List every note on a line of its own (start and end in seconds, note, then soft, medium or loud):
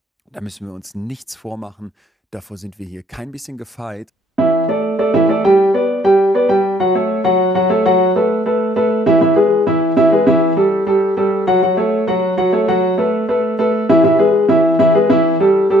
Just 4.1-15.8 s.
4.38 4.63 E3 medium
4.38 4.63 E4 medium
4.38 4.63 E5 medium
4.68 4.93 A3 medium
4.68 4.93 A4 medium
4.68 4.93 D5 medium
4.99 5.11 A3 medium
4.99 5.11 A4 medium
4.99 5.11 D5 medium
5.14 5.26 E3 medium
5.14 5.26 E4 medium
5.14 5.26 E5 medium
5.29 5.41 A3 medium
5.29 5.41 A4 medium
5.29 5.41 D5 medium
5.44 5.69 G3 medium
5.44 5.69 G4 medium
5.44 5.69 G5 medium
5.74 5.98 B3 medium
5.74 5.99 B4 medium
5.74 5.99 D5 medium
6.04 6.29 G3 medium
6.04 6.29 G4 medium
6.04 6.29 G5 medium
6.34 6.47 B3 medium
6.34 6.47 B4 medium
6.34 6.47 D5 medium
6.49 6.74 G3 medium
6.49 6.74 G4 medium
6.49 6.74 G5 medium
6.80 6.92 F#3 medium
6.80 6.92 F#4 medium
6.80 6.92 F#5 medium
6.95 7.19 A3 medium
6.95 7.20 A4 medium
6.95 7.20 C#5 medium
7.24 7.49 F#3 medium
7.24 7.49 F#4 medium
7.24 7.49 F#5 medium
7.55 7.67 F#3 medium
7.55 7.67 F#4 medium
7.55 7.67 F#5 medium
7.70 7.82 A3 medium
7.70 7.82 A4 medium
7.70 7.82 C#5 medium
7.86 8.10 F#3 medium
7.86 8.10 F#4 medium
7.86 8.10 F#5 medium
8.16 8.40 A3 medium
8.16 8.40 A4 medium
8.16 8.40 B4 medium
8.46 8.70 A3 medium
8.46 8.70 A4 medium
8.46 8.71 B4 medium
8.76 9.00 A3 medium
8.76 9.00 A4 medium
8.76 9.01 B4 medium
9.06 9.18 E3 medium
9.06 9.19 E4 medium
9.06 9.19 E5 medium
9.21 9.33 E3 medium
9.21 9.34 E4 medium
9.21 9.34 E5 medium
9.36 9.60 G#3 medium
9.36 9.61 G#4 medium
9.36 9.61 B4 medium
9.67 9.91 E3 medium
9.67 9.91 E4 medium
9.67 9.92 E5 medium
9.97 10.09 E3 medium
9.97 10.09 E4 medium
9.97 10.09 E5 medium
10.12 10.24 G#3 medium
10.12 10.24 G#4 medium
10.12 10.24 B4 medium
10.27 10.51 E3 medium
10.27 10.52 E4 medium
10.27 10.52 E5 medium
10.56 10.81 G3 medium
10.56 10.81 G4 medium
10.56 10.82 A4 medium
10.87 11.11 G3 medium
10.87 11.11 G4 medium
10.87 11.12 A4 medium
11.17 11.42 G3 medium
11.17 11.42 G4 medium
11.17 11.42 A4 medium
11.47 11.59 F#3 medium
11.47 11.60 F#4 medium
11.47 11.60 F#5 medium
11.62 11.75 F#3 medium
11.62 11.75 F#4 medium
11.62 11.75 F#5 medium
11.77 12.02 A3 medium
11.77 12.02 A4 medium
11.77 12.02 C#5 medium
12.07 12.32 F#3 medium
12.07 12.32 F#4 medium
12.07 12.33 F#5 medium
12.37 12.50 F#3 medium
12.37 12.50 F#4 medium
12.37 12.50 F#5 medium
12.52 12.65 A3 medium
12.52 12.65 A4 medium
12.52 12.65 C#5 medium
12.68 12.93 F#3 medium
12.68 12.93 F#4 medium
12.68 12.93 F#5 medium
12.98 13.23 A3 medium
12.98 13.23 A4 medium
12.98 13.23 B4 medium
13.29 13.53 A3 medium
13.29 13.53 A4 medium
13.29 13.53 B4 medium
13.59 13.83 A3 medium
13.59 13.83 A4 medium
13.59 13.84 B4 medium
13.89 14.02 E3 medium
13.89 14.02 E4 medium
13.89 14.02 E5 medium
14.04 14.16 E3 medium
14.04 14.16 E4 medium
14.04 14.17 E5 medium
14.19 14.44 G#3 medium
14.19 14.44 G#4 medium
14.19 14.44 B4 medium
14.49 14.74 E3 medium
14.49 14.74 E4 medium
14.49 14.74 E5 medium
14.79 14.92 E3 medium
14.79 14.92 E4 medium
14.79 14.92 E5 medium
14.95 15.07 G#3 medium
14.95 15.07 G#4 medium
14.95 15.07 B4 medium
15.10 15.34 E3 medium
15.10 15.35 E4 medium
15.10 15.35 E5 medium
15.40 15.65 G3 medium
15.40 15.65 G4 medium
15.40 15.65 A4 medium
15.70 15.80 G3 medium
15.70 15.80 G4 medium
15.70 15.80 A4 medium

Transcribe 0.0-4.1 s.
da müssen wir uns nichts vormachen. Davor sind wir hier kein bisschen gefeit.